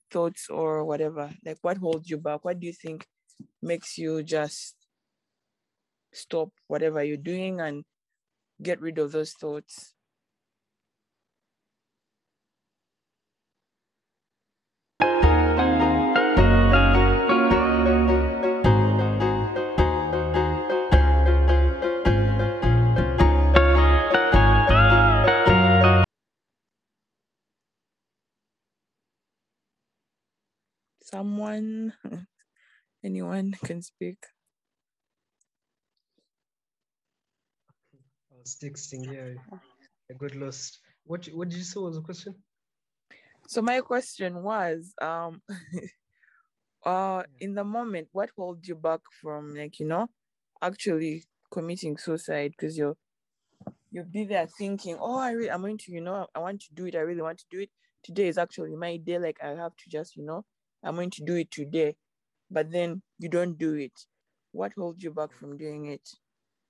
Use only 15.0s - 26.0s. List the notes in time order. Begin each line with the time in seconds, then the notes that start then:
15.00 D#4 F4 G#4 C5 G#5
15.21 D#2 D#4 G#4 A#4 C5 F#5
15.57 C4 D#4 G#4 C5 F#5
15.61 G#4
15.70 F5
15.79 D#4 G#4 A#4 C5
16.13 D#4 G#4 C5 F#5
16.18 A#4
16.35 F#1 A#3 C#4 F#4 A#4 C#5 D#5
16.40 F#4
16.69 C#4 F#4 C#5
16.73 G#4 F5
16.92 C#4 F#4 A#4 C#5 F#5
16.96 A#4
17.27 A#3 C#4 F#4 C#5
17.31 F4
17.49 C#2 A#3 C#4 F#4 A#4 C#5 D#5
17.54 F#4
17.85 C#4 F#4 C#5
18.08 C#4 F#4 A#4 C#5
18.43 C#4 F#4 C#5
18.64 G#1 D#4 F#4 G#4 C5
18.99 D#4 F#4 C5
19.20 D#4 F#4 G#4 C5
19.56 D#4 F#4 C5
19.78 D#2 D#4 F#4 G#4 C5
20.13 D#4 F#4 C5
20.34 D#4 F#4 G#4 C5
20.69 D#4 F#4 C5
20.91 C#2 C#4 F4 G#4 C5
21.26 C#4 F4 C5
21.48 C#4 F4 G#4 C5
21.82 C#4 F4 C5
22.05 G#1 C#4 F4 G#4 C5
22.39 C#4 F4 C5
22.62 A#1 C#4 F4 G#4 C5
22.96 C2 C#4 F4 C5
23.18 C#2 D#4 F4 G#4 C#5
23.54 D#4 F4 C#5
23.75 D#4 F4 G#4 C#5 D#5
23.79 G#4
24.10 D#4 F4 A#4 C#5
24.14 F#5
24.32 G#1 D#4 F4 G#4 C#5
24.36 G#5
24.67 G#1 D#4 F4 G#4 C#5 F5
24.89 D#4 F4 G#4 C#5
25.15 D#5
25.24 D#4 F4 A#4 C#5
25.28 F#5
25.46 F#2 F4 F#4 A#4 C#5
25.50 F5
25.81 F4 F#4 C#5 D#5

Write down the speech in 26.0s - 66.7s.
Someone, anyone can speak. I was texting, yeah. I got lost. What what did you say was the question? So my question was, um, uh, in the moment, what holds you back from like you know, actually committing suicide? Because you're you'll be there thinking, oh, I really, I'm going to, you know, I want to do it. I really want to do it. Today is actually my day. Like I have to just, you know, I'm going to do it today. But then you don't do it. What holds you back from doing it?